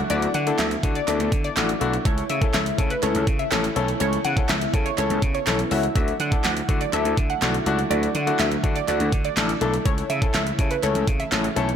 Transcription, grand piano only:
0.10 A3 D4 E4 F#4
0.47 A3 D4 E4 A4
0.83 A3 D4 E4 F#4
1.08 A3 D4 E4 A4
1.56 A3 D4 E4 F#4
1.81 A3 D4 E4 F#4
2.05 A3 C#4 E4 A4
2.41 A3 C#4 E4 A4
2.78 A3 C#4 E4 A4
3.02 A3 C#4 E4 A4
3.51 A3 C#4 E4 A4
3.76 A3 C#4 E4 A4
4.00 A3 C#4 E4 A4
4.37 A3 C#4 E4 A4
4.73 A3 C#4 E4 A4
4.98 A3 C#4 E4 A4
5.47 A3 C#4 E4 A4
5.71 A3 C#4 E4 F#4
5.95 A3 D4 E4 F#4
6.32 A3 D4 E4 A4
6.68 A3 D4 E4 F#4
6.93 A3 D4 E4 A4
7.42 A3 D4 E4 F#4
7.66 A3 D4 E4 F#4
7.90 A3 D4 E4 F#4
8.26 A3 D4 E4 F#4
8.63 A3 D4 E4 F#4
8.88 A3 D4 E4 F#4
9.37 A3 D4 E4 A4
9.61 A3 D4 E4 A4
9.85 A3 C#4 E4 A4
10.22 A3 C#4 E4 A4
10.59 A3 C#4 E4 A4
10.83 A3 C#4 E4 A4
11.31 A3 C#4 E4 A4
11.56 A3 C#4 E4 A4

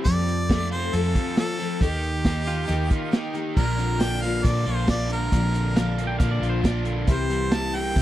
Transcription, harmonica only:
0.05 D5
0.72 C5
0.95 A4
1.39 A4
1.83 G4
3.57 A#4
4.01 G5
4.22 F5
4.44 D5
4.67 C5
4.90 D5
5.13 A#4
7.11 C5
7.54 A5
7.75 G5

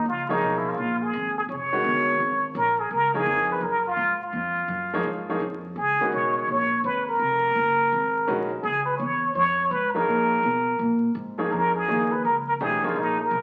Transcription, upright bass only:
0.05 C#2
0.41 B1
0.78 A#1
1.13 G#1
1.49 F1
1.84 G1
2.20 G#1
2.55 A#1
2.90 C#2
3.26 F2
3.61 F#2
3.97 G#2
4.33 F2
4.68 F#2
5.04 G#2
5.40 F2
5.76 C#2
5.99 muted upright bass stroke
6.12 B1
6.48 A#1
6.84 G#1
7.19 F1
7.55 F#1
7.92 G#1
8.28 A#1
8.63 C#2
8.99 E2
9.35 F2
9.71 G#2
10.07 A#2
10.43 B2
10.79 A#2
11.15 G#2
11.52 F2
11.89 D#2
12.25 C#2
12.60 B1
12.85 muted upright bass stroke
12.96 A#1
13.31 B1

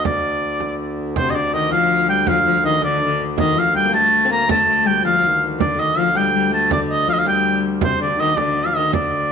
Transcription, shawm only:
0.05 D5
1.17 C5
1.30 D#5
1.35 D5
1.54 D#5
1.71 F5
2.09 G5
2.28 F5
2.65 D#5
2.84 D5
3.39 D#5
3.58 F5
3.76 G5
3.94 A5
4.32 A#5
4.50 A5
4.87 G5
5.05 F5
5.60 D5
5.80 D#5
5.98 F5
6.17 G5
6.54 A5
6.72 D5
6.90 D#5
7.09 D#5 F5
7.18 F5
7.28 G5
7.84 C5
8.02 D5
8.20 D#5
8.38 D5
8.66 F5
8.76 D#5
8.94 D5

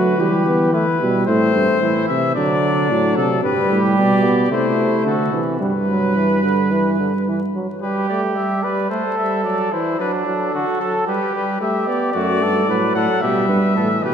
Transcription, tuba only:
Already playing: F#3
0.19 E3
1.02 B2
1.28 A2
1.55 G2
1.82 A2
2.10 C3
2.37 D3
2.91 A2
3.17 C3
3.44 G2
3.71 A2
3.98 B2
4.51 C3
5.06 D3
5.33 C3
5.61 G2
12.15 F#2
12.42 G2
12.68 A2
12.95 A2
13.23 B2
13.49 G2
13.77 A2
14.04 B2

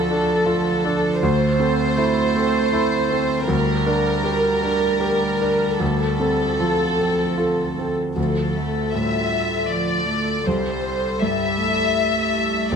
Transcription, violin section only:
Already playing: A4
1.22 C5
3.49 A#4
5.81 A4
8.17 A4
8.93 E5
9.69 D5
10.45 C5
11.21 E5
12.71 D5

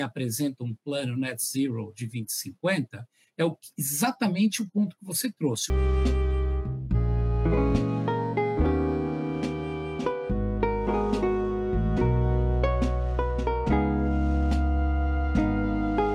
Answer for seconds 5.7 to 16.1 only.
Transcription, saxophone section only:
Already playing: D#3 G#3 G4
6.93 C#3 G#3 G#4
8.57 B3 G4
10.31 B2 F#4
13.66 D#3 B3 F5

